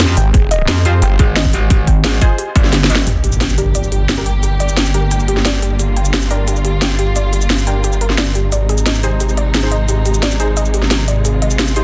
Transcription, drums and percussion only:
0.17 closed hi-hat medium
0.34 kick loud
0.34 closed hi-hat medium
0.51 closed hi-hat medium
0.68 snare loud
0.68 closed hi-hat loud
0.85 closed hi-hat medium
1.02 closed hi-hat medium
1.19 kick loud
1.19 closed hi-hat medium
1.36 snare loud
1.36 closed hi-hat loud
1.45 kick medium
1.53 closed hi-hat medium
1.70 kick loud
1.70 closed hi-hat loud
1.87 kick medium
1.87 closed hi-hat medium
2.04 snare loud
2.04 closed hi-hat loud
2.21 kick loud
2.21 closed hi-hat medium
2.38 closed hi-hat loud
2.56 kick loud
2.56 closed hi-hat medium
2.64 snare soft
2.73 snare medium
2.73 closed hi-hat loud
2.84 snare medium
2.90 closed hi-hat medium
2.95 snare loud
3.07 closed hi-hat loud
3.07 cabasa soft
3.24 closed hi-hat medium
3.32 cabasa medium
3.41 snare loud
3.41 closed hi-hat medium
3.41 cabasa soft
3.49 cabasa medium
3.58 closed hi-hat medium
3.58 cabasa soft
3.75 closed hi-hat loud
3.75 cabasa soft
3.83 cabasa soft
3.92 closed hi-hat medium
4.09 snare loud
4.09 closed hi-hat loud
4.09 cabasa soft
4.26 closed hi-hat medium
4.43 closed hi-hat medium
4.43 cabasa soft
4.60 closed hi-hat medium
4.60 cabasa soft
4.69 cabasa medium
4.77 snare loud
4.77 closed hi-hat medium
4.77 cabasa soft
4.86 cabasa medium
4.94 closed hi-hat medium
4.94 cabasa soft
5.11 closed hi-hat medium
5.11 cabasa soft
5.20 cabasa soft
5.28 closed hi-hat medium
5.37 snare soft
5.45 snare loud
5.45 closed hi-hat medium
5.45 cabasa soft
5.62 closed hi-hat medium
5.79 closed hi-hat medium
5.79 cabasa soft
5.97 closed hi-hat medium
6.05 cabasa medium
6.14 snare loud
6.14 closed hi-hat medium
6.14 cabasa soft
6.22 cabasa medium
6.31 closed hi-hat medium
6.31 cabasa soft
6.48 closed hi-hat medium
6.48 cabasa soft
6.56 cabasa soft
6.65 closed hi-hat medium
6.82 snare loud
6.82 closed hi-hat medium
6.82 cabasa soft
6.99 closed hi-hat medium
7.16 closed hi-hat medium
7.16 cabasa soft
7.33 closed hi-hat medium
7.33 cabasa soft
7.41 cabasa medium
7.50 snare loud
7.50 closed hi-hat medium
7.50 cabasa soft
7.58 cabasa medium
7.67 closed hi-hat medium
7.67 cabasa soft
7.84 closed hi-hat medium
7.84 cabasa soft
7.93 cabasa soft
8.01 closed hi-hat medium
8.10 snare soft
8.18 snare loud
8.18 closed hi-hat medium
8.18 cabasa soft
8.35 closed hi-hat medium
8.52 closed hi-hat medium
8.52 cabasa soft
8.69 closed hi-hat medium
8.78 cabasa medium
8.86 snare loud
8.86 closed hi-hat medium
8.86 cabasa soft
8.95 cabasa medium
9.03 closed hi-hat medium
9.03 cabasa soft
9.20 closed hi-hat medium
9.20 cabasa soft
9.29 cabasa soft
9.37 closed hi-hat medium
9.54 snare loud
9.54 closed hi-hat medium
9.54 cabasa soft
9.72 closed hi-hat medium
9.89 closed hi-hat medium
9.89 cabasa medium
10.06 closed hi-hat medium
10.06 cabasa soft
10.14 cabasa medium
10.23 snare loud
10.23 closed hi-hat medium
10.23 cabasa soft
10.31 cabasa medium
10.40 closed hi-hat medium
10.40 cabasa soft
10.57 closed hi-hat medium
10.57 cabasa soft
10.65 cabasa soft
10.74 closed hi-hat medium
10.82 snare soft
10.91 snare loud
10.91 closed hi-hat medium
10.91 cabasa soft
11.08 closed hi-hat medium
11.25 closed hi-hat medium
11.25 cabasa medium
11.42 closed hi-hat medium
11.51 cabasa medium
11.59 snare loud
11.59 closed hi-hat loud
11.59 cabasa medium
11.68 cabasa medium
11.76 closed hi-hat medium
11.76 cabasa soft

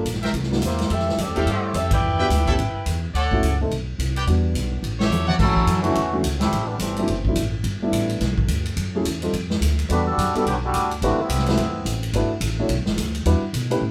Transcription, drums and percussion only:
0.05 kick soft
0.05 hi-hat pedal medium
0.05 ride medium
0.14 snare soft
0.23 snare soft
0.23 ride soft
0.33 kick soft
0.33 ride medium
0.43 snare soft
0.52 snare soft
0.62 kick soft
0.62 hi-hat pedal medium
0.62 ride medium
0.71 snare soft
0.78 snare soft
0.78 ride soft
0.90 kick soft
0.90 ride medium
0.99 snare soft
1.09 snare soft
1.18 kick soft
1.18 hi-hat pedal medium
1.18 ride medium
1.36 ride soft
1.46 kick soft
1.46 ride medium
1.74 kick soft
1.74 hi-hat pedal medium
1.74 ride medium
1.91 kick medium
1.91 ride medium
2.30 kick soft
2.30 snare soft
2.30 hi-hat pedal medium
2.30 ride medium
2.47 kick medium
2.47 ride soft
2.59 ride medium
2.86 kick soft
2.86 hi-hat pedal soft
2.86 ride medium
3.14 kick soft
3.14 ride medium
3.31 kick soft
3.43 kick soft
3.43 hi-hat pedal medium
3.43 ride medium
3.71 kick soft
3.71 ride medium
3.99 kick soft
3.99 hi-hat pedal medium
3.99 ride medium
4.16 ride soft
4.27 kick soft
4.27 ride medium
4.55 kick soft
4.55 hi-hat pedal medium
4.55 ride medium
4.83 kick soft
4.83 ride medium
5.00 snare medium
5.11 hi-hat pedal soft
5.11 mid tom soft
5.28 mid tom medium
5.39 kick medium
5.39 snare soft
5.39 crash medium
5.56 kick medium
5.67 kick soft
5.67 hi-hat pedal soft
5.67 ride medium
5.84 ride soft
5.95 kick soft
5.95 ride medium
6.24 kick soft
6.24 hi-hat pedal medium
6.24 ride medium
6.41 snare medium
6.41 ride soft
6.52 kick soft
6.52 ride medium
6.79 kick soft
6.79 hi-hat pedal medium
6.79 ride medium
6.96 ride soft
7.08 kick soft
7.08 ride medium
7.25 kick medium
7.36 kick soft
7.36 hi-hat pedal medium
7.36 ride medium
7.64 kick soft
7.64 ride medium
7.92 kick soft
7.92 hi-hat pedal medium
7.92 ride medium
8.09 ride soft
8.20 kick soft
8.20 snare soft
8.20 ride medium
8.37 kick medium
8.48 kick soft
8.48 hi-hat pedal medium
8.48 ride medium
8.65 ride soft
8.77 kick soft
8.77 ride medium
9.05 kick soft
9.05 hi-hat pedal medium
9.05 ride medium
9.22 ride soft
9.33 kick soft
9.33 ride medium
9.50 snare soft
9.62 kick soft
9.62 hi-hat pedal medium
9.62 ride medium
9.79 ride soft
9.89 kick soft
9.89 ride medium
10.18 kick soft
10.18 hi-hat pedal medium
10.18 ride medium
10.35 ride soft
10.46 kick soft
10.46 ride medium
10.74 kick soft
10.74 hi-hat pedal medium
10.74 ride medium
10.91 ride soft
11.02 kick soft
11.02 ride medium
11.29 kick soft
11.29 hi-hat pedal medium
11.29 ride medium
11.39 snare soft
11.46 snare soft
11.46 ride soft
11.57 kick soft
11.57 ride medium
11.86 kick soft
11.86 hi-hat pedal medium
11.86 ride medium
12.03 ride soft
12.13 kick soft
12.13 ride medium
12.41 kick soft
12.41 hi-hat pedal medium
12.41 ride medium
12.69 kick soft
12.69 ride medium
12.86 snare soft
12.98 kick soft
12.98 hi-hat pedal medium
12.98 ride medium
13.15 ride soft
13.26 kick soft
13.26 ride medium
13.54 kick soft
13.54 hi-hat pedal medium
13.54 ride medium
13.71 ride medium

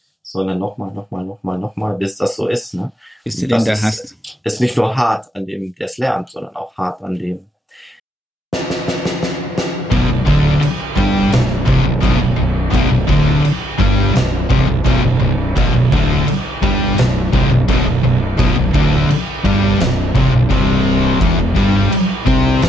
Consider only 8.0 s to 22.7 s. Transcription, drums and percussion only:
8.53 snare medium
8.70 snare medium
8.88 snare medium
9.05 snare medium
9.23 snare medium
9.58 snare loud
9.92 kick loud
9.92 crash medium
10.27 kick loud
10.62 crash medium
10.97 kick loud
11.32 snare loud
11.32 crash medium
11.68 kick loud
12.03 kick loud
12.03 crash medium
12.74 kick loud
12.74 crash medium
13.09 kick loud
13.45 crash medium
13.80 kick loud
14.16 snare loud
14.16 crash medium
14.50 kick loud
14.86 kick loud
14.86 crash medium
15.57 kick loud
15.57 crash medium
15.92 kick loud
16.28 crash medium
16.63 kick loud
16.98 snare loud
16.98 crash medium
17.33 kick loud
17.68 kick loud
17.68 crash medium
18.39 kick loud
18.39 crash medium
18.74 kick loud
19.11 crash medium
19.45 kick loud
19.80 snare loud
19.80 crash medium
20.16 kick loud
20.51 kick loud
20.51 crash medium
21.21 kick loud
21.21 crash medium
21.56 kick loud
21.92 crash medium
22.27 kick loud
22.62 snare loud
22.62 crash medium

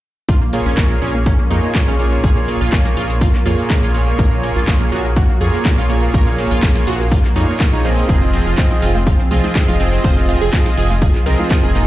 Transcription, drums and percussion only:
0.29 kick loud
0.29 tambourine medium
0.53 tambourine medium
0.66 snare soft
0.77 kick loud
0.77 snare loud
0.77 clap loud
0.77 tambourine medium
1.02 tambourine medium
1.26 kick loud
1.26 tambourine medium
1.51 tambourine medium
1.63 snare soft
1.75 kick loud
1.75 snare loud
1.75 clap loud
1.75 tambourine medium
1.99 tambourine medium
2.24 kick loud
2.24 tambourine medium
2.48 tambourine medium
2.61 snare soft
2.72 kick loud
2.72 snare loud
2.72 clap loud
2.72 tambourine medium
2.85 closed hi-hat soft
2.97 tambourine medium
3.21 kick loud
3.21 tambourine medium
3.34 clap soft
3.46 snare medium
3.46 tambourine medium
3.70 kick loud
3.70 snare loud
3.70 clap loud
3.70 tambourine medium
3.94 tambourine medium
4.19 kick loud
4.19 tambourine medium
4.43 tambourine medium
4.56 snare soft
4.68 kick loud
4.68 snare loud
4.68 clap loud
4.68 tambourine medium
4.92 tambourine medium
5.16 kick loud
5.16 tambourine medium
5.41 tambourine medium
5.54 snare soft
5.65 kick loud
5.65 snare loud
5.65 clap loud
5.65 tambourine medium
5.90 tambourine medium
6.14 kick loud
6.14 tambourine medium
6.38 tambourine medium
6.51 snare soft
6.63 kick loud
6.63 snare loud
6.63 clap loud
6.63 tambourine medium
6.76 closed hi-hat soft
6.87 tambourine medium
7.11 kick loud
7.11 tambourine medium
7.24 clap soft
7.36 snare medium
7.36 tambourine medium
7.60 kick loud
7.60 snare loud
7.60 clap loud
7.60 tambourine medium
7.85 tambourine medium
8.09 kick loud
8.09 closed hi-hat medium
8.09 tambourine medium
8.33 open hi-hat loud
8.33 tambourine medium
8.46 snare soft
8.46 closed hi-hat soft
8.58 kick loud
8.58 snare loud
8.58 clap loud
8.58 closed hi-hat medium
8.58 tambourine medium
8.71 high conga medium
8.82 open hi-hat medium
8.82 tambourine medium
8.95 closed hi-hat soft
8.95 high bongo medium
8.95 low conga medium
9.07 kick loud
9.07 closed hi-hat medium
9.07 tambourine medium
9.20 closed hi-hat soft
9.31 open hi-hat loud
9.31 tambourine medium
9.31 low conga medium
9.44 snare soft
9.44 closed hi-hat soft
9.44 high conga medium
9.44 low conga medium
9.55 kick loud
9.55 snare loud
9.55 clap loud
9.55 closed hi-hat medium
9.55 tambourine medium
9.68 closed hi-hat soft
9.68 high conga medium
9.80 open hi-hat medium
9.80 tambourine medium
9.93 closed hi-hat soft
10.04 kick loud
10.04 closed hi-hat medium
10.04 tambourine medium
10.17 closed hi-hat soft
10.29 open hi-hat medium
10.29 tambourine medium
10.29 high bongo medium
10.41 snare soft
10.41 closed hi-hat soft
10.53 kick loud
10.53 snare loud
10.53 clap loud
10.53 closed hi-hat medium
10.53 tambourine medium
10.66 closed hi-hat soft
10.66 high conga medium
10.77 open hi-hat medium
10.77 tambourine medium
10.90 closed hi-hat medium
10.90 high bongo medium
10.90 low conga medium
11.02 kick loud
11.02 closed hi-hat medium
11.02 tambourine medium
11.15 clap soft
11.15 closed hi-hat soft
11.26 snare medium
11.26 open hi-hat loud
11.26 tambourine medium
11.39 closed hi-hat medium
11.39 high conga medium
11.39 low conga medium
11.51 kick loud
11.51 snare loud
11.51 clap loud
11.51 closed hi-hat medium
11.51 tambourine medium
11.63 closed hi-hat soft
11.63 high conga medium
11.63 low conga medium
11.75 open hi-hat medium
11.75 tambourine medium

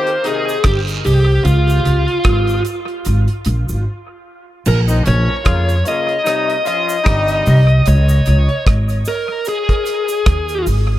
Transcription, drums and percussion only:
0.07 closed hi-hat soft
0.24 closed hi-hat medium
0.24 cabasa soft
0.49 cabasa medium
0.64 kick loud
0.64 cross-stick loud
0.64 closed hi-hat medium
0.64 long guiro medium
0.87 closed hi-hat medium
0.87 cabasa medium
1.04 open hi-hat medium
1.04 cabasa medium
1.45 closed hi-hat loud
1.45 cabasa medium
1.67 closed hi-hat soft
1.67 cabasa medium
1.85 closed hi-hat medium
1.85 cabasa soft
2.08 closed hi-hat soft
2.24 kick loud
2.24 cross-stick loud
2.24 closed hi-hat medium
2.47 closed hi-hat soft
2.47 cabasa soft
2.65 closed hi-hat medium
2.65 cabasa medium
2.88 closed hi-hat soft
3.05 closed hi-hat medium
3.05 cabasa medium
3.28 closed hi-hat soft
3.45 closed hi-hat medium
3.45 cabasa soft
3.69 cabasa medium
4.66 crash medium
4.66 cabasa medium
4.88 closed hi-hat soft
4.88 cabasa medium
5.06 closed hi-hat medium
5.06 cabasa soft
5.45 kick loud
5.45 cross-stick loud
5.45 closed hi-hat medium
5.69 closed hi-hat soft
5.69 cabasa soft
5.85 closed hi-hat medium
5.85 cabasa medium
6.09 closed hi-hat soft
6.26 cross-stick medium
6.26 closed hi-hat medium
6.26 cabasa medium
6.50 closed hi-hat soft
6.66 closed hi-hat medium
6.66 cabasa soft
6.89 closed hi-hat soft
6.89 cabasa medium
7.06 kick loud
7.06 cross-stick loud
7.06 closed hi-hat loud
7.28 closed hi-hat medium
7.28 cabasa medium
7.46 open hi-hat medium
7.46 cabasa medium
7.69 closed hi-hat soft
7.86 closed hi-hat loud
7.86 cabasa medium
8.08 closed hi-hat soft
8.08 cabasa medium
8.26 closed hi-hat medium
8.26 cabasa soft
8.49 closed hi-hat soft
8.66 kick loud
8.66 cross-stick loud
8.66 closed hi-hat medium
8.88 closed hi-hat soft
8.88 cabasa soft
9.05 open hi-hat soft
9.05 cabasa medium
9.45 closed hi-hat medium
9.45 cabasa medium
9.69 kick medium
9.69 closed hi-hat soft
9.86 closed hi-hat medium
9.86 cabasa soft
10.08 closed hi-hat soft
10.08 cabasa medium
10.26 kick loud
10.26 cross-stick loud
10.26 closed hi-hat loud
10.48 closed hi-hat medium
10.48 cabasa soft
10.66 open hi-hat medium
10.66 cabasa medium

